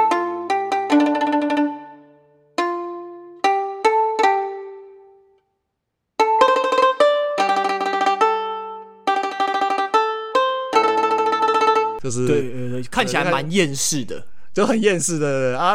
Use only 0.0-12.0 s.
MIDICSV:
0, 0, Header, 1, 2, 480
1, 0, Start_track
1, 0, Tempo, 805369
1, 544, Time_signature, 2, 2, 24, 8
1, 1031, Tempo, 848656
1, 1991, Tempo, 794702
1, 4391, Tempo, 815217
1, 4871, Tempo, 853485
1, 5831, Tempo, 797872
1, 7073, End_track
2, 0, Start_track
2, 0, Title_t, "Pipa"
2, 0, Program_c, 0, 105
2, 0, Note_on_c, 0, 45, 50
2, 66, Note_on_c, 0, 65, 73
2, 288, Note_off_c, 0, 65, 0
2, 297, Note_on_c, 0, 67, 64
2, 411, Note_off_c, 0, 67, 0
2, 427, Note_on_c, 0, 67, 61
2, 535, Note_on_c, 0, 50, 48
2, 536, Note_off_c, 0, 67, 0
2, 542, Note_off_c, 0, 45, 0
2, 547, Note_on_c, 0, 62, 59
2, 585, Note_off_c, 0, 62, 0
2, 595, Note_on_c, 0, 62, 42
2, 625, Note_off_c, 0, 62, 0
2, 632, Note_on_c, 0, 62, 43
2, 671, Note_off_c, 0, 62, 0
2, 684, Note_on_c, 0, 62, 32
2, 713, Note_off_c, 0, 62, 0
2, 720, Note_on_c, 0, 62, 39
2, 748, Note_off_c, 0, 62, 0
2, 755, Note_on_c, 0, 62, 31
2, 782, Note_off_c, 0, 62, 0
2, 789, Note_on_c, 0, 62, 37
2, 837, Note_off_c, 0, 62, 0
2, 844, Note_on_c, 0, 62, 31
2, 886, Note_off_c, 0, 62, 0
2, 893, Note_on_c, 0, 62, 39
2, 927, Note_off_c, 0, 62, 0
2, 934, Note_on_c, 0, 62, 36
2, 976, Note_off_c, 0, 62, 0
2, 1513, Note_on_c, 0, 65, 70
2, 1967, Note_off_c, 0, 65, 0
2, 1986, Note_off_c, 0, 50, 0
2, 2000, Note_on_c, 0, 67, 72
2, 2223, Note_off_c, 0, 67, 0
2, 2243, Note_on_c, 0, 69, 73
2, 2426, Note_off_c, 0, 69, 0
2, 2450, Note_on_c, 0, 69, 57
2, 2476, Note_off_c, 0, 69, 0
2, 2478, Note_on_c, 0, 67, 74
2, 3165, Note_off_c, 0, 67, 0
2, 3663, Note_on_c, 0, 69, 74
2, 3777, Note_off_c, 0, 69, 0
2, 3793, Note_on_c, 0, 72, 90
2, 3828, Note_off_c, 0, 72, 0
2, 3835, Note_on_c, 0, 72, 61
2, 3874, Note_off_c, 0, 72, 0
2, 3883, Note_on_c, 0, 72, 70
2, 3920, Note_off_c, 0, 72, 0
2, 3930, Note_on_c, 0, 72, 58
2, 3965, Note_off_c, 0, 72, 0
2, 3980, Note_on_c, 0, 72, 69
2, 4007, Note_off_c, 0, 72, 0
2, 4014, Note_on_c, 0, 72, 62
2, 4034, Note_off_c, 0, 72, 0
2, 4041, Note_on_c, 0, 72, 64
2, 4085, Note_off_c, 0, 72, 0
2, 4150, Note_on_c, 0, 74, 83
2, 4374, Note_off_c, 0, 74, 0
2, 4377, Note_on_c, 0, 55, 54
2, 4389, Note_on_c, 0, 67, 75
2, 4429, Note_off_c, 0, 67, 0
2, 4443, Note_on_c, 0, 67, 56
2, 4478, Note_off_c, 0, 67, 0
2, 4487, Note_on_c, 0, 67, 56
2, 4521, Note_off_c, 0, 67, 0
2, 4534, Note_on_c, 0, 67, 47
2, 4555, Note_off_c, 0, 67, 0
2, 4562, Note_on_c, 0, 67, 52
2, 4601, Note_off_c, 0, 67, 0
2, 4629, Note_on_c, 0, 67, 48
2, 4652, Note_off_c, 0, 67, 0
2, 4659, Note_on_c, 0, 67, 49
2, 4694, Note_off_c, 0, 67, 0
2, 4703, Note_on_c, 0, 67, 47
2, 4737, Note_off_c, 0, 67, 0
2, 4748, Note_on_c, 0, 67, 51
2, 4773, Note_off_c, 0, 67, 0
2, 4780, Note_on_c, 0, 67, 56
2, 4820, Note_off_c, 0, 67, 0
2, 4867, Note_on_c, 0, 69, 67
2, 5205, Note_off_c, 0, 69, 0
2, 5353, Note_on_c, 0, 67, 66
2, 5394, Note_off_c, 0, 67, 0
2, 5403, Note_on_c, 0, 67, 46
2, 5436, Note_off_c, 0, 67, 0
2, 5443, Note_on_c, 0, 67, 47
2, 5483, Note_off_c, 0, 67, 0
2, 5488, Note_on_c, 0, 67, 42
2, 5527, Note_off_c, 0, 67, 0
2, 5536, Note_on_c, 0, 67, 47
2, 5573, Note_off_c, 0, 67, 0
2, 5579, Note_on_c, 0, 67, 42
2, 5609, Note_off_c, 0, 67, 0
2, 5616, Note_on_c, 0, 67, 43
2, 5650, Note_off_c, 0, 67, 0
2, 5657, Note_on_c, 0, 67, 43
2, 5697, Note_off_c, 0, 67, 0
2, 5706, Note_on_c, 0, 67, 49
2, 5743, Note_off_c, 0, 67, 0
2, 5751, Note_on_c, 0, 67, 50
2, 5786, Note_off_c, 0, 67, 0
2, 5825, Note_off_c, 0, 55, 0
2, 5840, Note_on_c, 0, 69, 62
2, 6064, Note_off_c, 0, 69, 0
2, 6087, Note_on_c, 0, 72, 64
2, 6305, Note_off_c, 0, 72, 0
2, 6315, Note_on_c, 0, 45, 51
2, 6331, Note_on_c, 0, 69, 65
2, 6364, Note_off_c, 0, 69, 0
2, 6379, Note_on_c, 0, 69, 43
2, 6398, Note_off_c, 0, 69, 0
2, 6405, Note_on_c, 0, 69, 49
2, 6443, Note_off_c, 0, 69, 0
2, 6463, Note_on_c, 0, 69, 42
2, 6489, Note_off_c, 0, 69, 0
2, 6497, Note_on_c, 0, 69, 45
2, 6532, Note_off_c, 0, 69, 0
2, 6543, Note_on_c, 0, 69, 41
2, 6577, Note_off_c, 0, 69, 0
2, 6588, Note_on_c, 0, 69, 44
2, 6621, Note_off_c, 0, 69, 0
2, 6635, Note_on_c, 0, 69, 38
2, 6666, Note_off_c, 0, 69, 0
2, 6673, Note_on_c, 0, 69, 45
2, 6706, Note_off_c, 0, 69, 0
2, 6733, Note_on_c, 0, 69, 44
2, 6758, Note_off_c, 0, 69, 0
2, 6766, Note_on_c, 0, 69, 47
2, 6796, Note_off_c, 0, 69, 0
2, 6805, Note_on_c, 0, 69, 49
2, 6837, Note_off_c, 0, 69, 0
2, 6845, Note_on_c, 0, 69, 51
2, 6875, Note_off_c, 0, 69, 0
2, 6882, Note_on_c, 0, 69, 47
2, 6918, Note_off_c, 0, 69, 0
2, 6933, Note_on_c, 0, 69, 53
2, 6965, Note_off_c, 0, 69, 0
2, 7073, Note_off_c, 0, 45, 0
2, 7073, End_track
0, 0, End_of_file